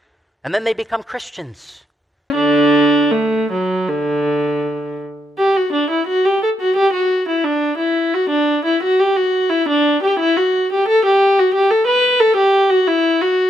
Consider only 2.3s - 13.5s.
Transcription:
X:1
M:4/4
L:1/16
Q:1/4=87
K:D
V:1 name="Viola"
[D,D]4 A,2 F,2 D,6 z2 | [K:G] G F D E F G A F G F2 E D2 E2 | F D2 E F G F2 E D2 G E F2 G | A G2 F G A B2 A G2 F E2 F2 |]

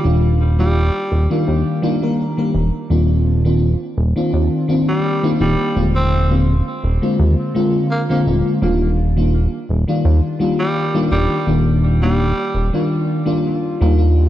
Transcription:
X:1
M:4/4
L:1/16
Q:"Swing 16ths" 1/4=84
K:Eb
V:1 name="FM electric piano"
[E,G,B,DF]3 [E,G,B,DF] z3 [E,G,B,DF]3 [E,G,B,DF] [E,G,B,DB] z [E,G,B,DB] z2 | [E,B,CDF]3 [E,B,CDF] z3 [E,B,CDF]3 [E,B,CDF]3 [E,B,CDF] [E,B,CDF]2 | [D,A,B,CF]3 [D,A,B,CF] z3 [D,A,B,CF]3 [D,A,B,CF]3 [D,A,B,CF] [D,A,B,CF]2 | [E,G,B,DF]3 [E,G,B,DF] z3 [E,G,B,DF]3 [E,G,B,DF]3 [E,G,B,DF] [E,G,B,DF]2 |
[E,G,B,DF]3 [E,G,B,DF] z3 [E,G,B,DF]3 [E,G,B,DF]3 [E,G,B,DF] [E,G,B,DF]2 |]
V:2 name="Tenor saxophone" clef=bass
z3 G,4 z8 z | z8 z3 G,2 z G,2 | z C2 z8 z B, B, z2 | z8 z3 G,2 z G,2 |
z3 G,4 z8 z |]
V:3 name="Analog synth bass" clef=bass
E,,,4- E,,, z E,,, z E,, z4 z E,,, z | E,,,4- E,,, z E,,, z E,, z4 z E,,, z | E,,,4- E,,, z E,,, z E,, z4 z E,,, z | E,,,4- E,,, z E,,, z E,, z4 z E,,, z |
E,,,4- E,,, z E,,, z6 E,,3 |]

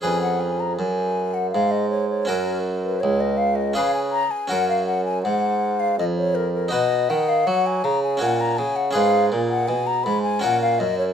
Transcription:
X:1
M:3/4
L:1/16
Q:1/4=81
K:F#
V:1 name="Flute"
g f g a g3 f e d c c | A3 B c d e d e g a g | f e f g f3 e d c A A | d2 f e f g a g f a g f |
e3 f g a b g f e d c |]
V:2 name="Harpsichord"
[CGB]12 | [CFA]8 [CGB]4 | [CFA]12 | [DFB]8 [CFc]4 |
[CGB]8 [CFA]4 |]
V:3 name="Harpsichord" clef=bass
E,,4 F,,4 G,,4 | F,,4 C,,4 C,2 z2 | F,,4 G,,4 E,,4 | B,,2 D,2 F,2 C,2 A,,2 C,2 |
G,,2 A,,2 B,,2 G,,2 A,,2 F,,2 |]
V:4 name="Bassoon" clef=bass
E,,4 F,,4 G,,4 | F,,4 C,,4 C,2 z2 | F,,4 G,,4 E,,4 | B,,2 D,2 F,2 C,2 A,,2 C,2 |
G,,2 A,,2 B,,2 G,,2 A,,2 F,,2 |]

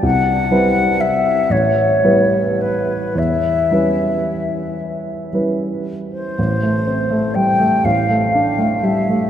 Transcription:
X:1
M:6/8
L:1/16
Q:3/8=40
K:Em
V:1 name="Flute"
f4 e2 ^c4 B2 | e6 z4 z c- | [K:Am] c4 g2 f4 e2 |]
V:2 name="Grand piano"
C,,2 [G,CEB]4 A,,,2 [G,B,EB]4 | E,,2 [G,^CEB]6 [G,CEB]4 | [K:Am] A,,, A, C A, G, A, A,,, A, D A, G, A, |]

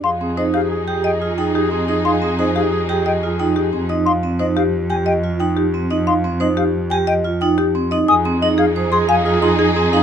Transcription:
X:1
M:6/4
L:1/8
Q:1/4=179
K:Fm
V:1 name="Flute"
c' z e f z2 g z4 z | c' z e f z2 g z4 z | c' z e f z a g z4 z | c' z e f z a g z4 z |
e' z e f z c' a z4 z |]
V:2 name="Marimba"
f z c G z g e z g G z e | f z c G z g e z g G z e | f z c G z g e z g G z e | f z c G z g e z g G z e |
a z e A z c' f z c' A z f |]
V:3 name="Clarinet"
A A A A A A A A A A A A | A A A A A A A A A A A z | z12 | z12 |
A A A A A A A A A A A A |]
V:4 name="String section"
[EA]12- | [EA]8- [EA]3 z | z12 | z12 |
[EA]12 |]
V:5 name="Vibraphone"
z C E z2 G z F E z C E | z C E z2 G z F E z C E | z C E z2 G z F E z C E | z C E z2 G z F E z C E |
z C E z c A z F E z C E |]
V:6 name="Cello" clef=bass
F,,12- | F,,12- | F,,12- | F,,12 |
F,,12 |]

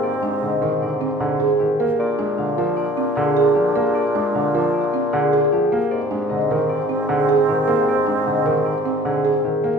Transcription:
X:1
M:5/4
L:1/8
Q:1/4=153
K:Ablyd
V:1 name="Harp"
[GAde]2 e2 d2 A2 G2 | d2 f2 d2 A2 G2 | d2 f2 d2 A2 G2 | d2 e2 d2 A2 G2 |
d2 e2 d2 A2 G2 |]
V:2 name="Marimba"
z D z B z C z A z B | z D z B z C z A z B | z D z B z C z A z B | z D z B z C z A z B |
z D z B z C z A z B |]
V:3 name="Alto flute"
C8- C z | D8- D2- | D8- D z | C8- C2- |
C8- C z |]
V:4 name="Grand piano" clef=bass
z A, D, E, D, z D, z E, B, | z A, D, F, z2 D, z F, B, | z A, D, F, z2 D, z F, B, | z A, D, E, z2 D, z E, B, |
z A, D, E, z2 D, z E, B, |]
V:5 name="Bassoon" clef=bass
A,,8- A,,2 | B,,8- B,,2- | B,,8- B,,2 | A,,8- A,,2- |
A,,8- A,,2 |]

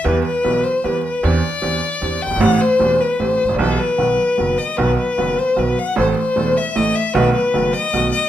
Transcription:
X:1
M:3/4
L:1/16
Q:1/4=152
K:Em
V:1 name="Violin"
B2 B4 c2 B2 B2 | d8- d2 g2 | f2 c4 B2 c4 | A2 B8 ^d2 |
B2 B4 c2 B2 f2 | c2 c4 e2 ^d2 e2 | B2 B4 ^d4 d2 |]
V:2 name="Grand piano" clef=bass
[E,,E,G,B,G]2 z2 [B,,,B,,E,G,B,G]2 z2 [E,,E,G,B,G]2 z2 | [E,,E,CDG]2 z2 [E,,E,CDG]2 z2 [E,,E,CDG]2 z/2 F,,,/2 G,,,/2 ^G,,,/2 | [A,,,A,,E,A,CG]2 z2 [E,,,E,,E,A,CG]2 z2 [A,,,A,,E,A,CG]2 z/2 ^G,,,/2 A,,,/2 ^A,,,/2 | [B,,,B,,E,G,B,G]2 z2 [B,,,B,,^D,F,B,F]2 z2 [F,,,F,,D,F,B,F]2 z2 |
[B,,,B,,^D,F,B,F]2 z2 [F,,,F,,D,F,B,F]2 z2 [B,,,B,,D,F,B,F]2 z2 | [A,,,A,,E,A,CA]2 z2 [E,,,E,,E,A,CA]2 z2 [A,,,A,,E,A,CA]2 z2 | [B,,,B,,^D,A,B,F]2 z2 [F,,,F,,D,A,B,F]2 z2 [B,,,B,,D,A,B,F]2 z2 |]
V:3 name="Upright bass" clef=bass
E,,3/2 z2 z/2 B,,,3/2 z2 z/2 E,,3/2 z2 z/2 | E,,3/2 z2 z/2 E,,3/2 z2 z/2 E,,3/2 z F,,,/2 G,,,/2 ^G,,,/2 | A,,,3/2 z2 z/2 E,,,3/2 z2 z/2 A,,,3/2 z ^G,,,/2 A,,,/2 ^A,,,/2 | B,,,3/2 z2 z/2 B,,,3/2 z2 z/2 F,,,3/2 z2 z/2 |
B,,,3/2 z2 z/2 F,,,3/2 z2 z/2 B,,,3/2 z2 z/2 | A,,,3/2 z2 z/2 E,,,3/2 z2 z/2 A,,,3/2 z2 z/2 | B,,,3/2 z2 z/2 F,,,3/2 z2 z/2 B,,,3/2 z2 z/2 |]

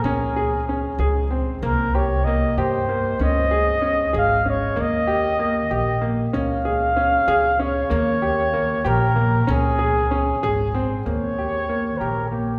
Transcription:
X:1
M:5/8
L:1/8
Q:1/4=95
K:Dblyd
V:1 name="Flugelhorn"
A4 z | B d e c2 | e3 f d | e3 e z |
f4 d- | d3 B2 | A4 z | d3 B G |]
V:2 name="Grand piano"
D A D A C | B, G B, G B, | D A D A D | B, G B, G B, |
D A D A D | B, G B, G B, | D A D A C | B, G B, G B, |]
V:3 name="Upright bass" clef=bass
D,,3 D,,2 | C,,3 G,,2 | D,,3 A,,,2 | E,,3 B,,,2 |
D,,3 D,,2 | E,,3 B,,,2 | D,,3 A,,,2 | E,,3 B,,,2 |]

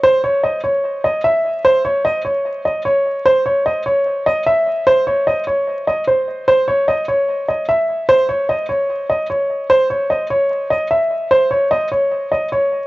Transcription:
X:1
M:4/4
L:1/8
Q:1/4=149
K:C#m
V:1 name="Grand piano"
^B c d c2 d e2 | ^B c d c2 d c2 | ^B c d c2 d e2 | ^B c d c2 d B2 |
^B c d c2 d e2 | ^B c d c2 d c2 | ^B c d c2 d e2 | ^B c d c2 d c2 |]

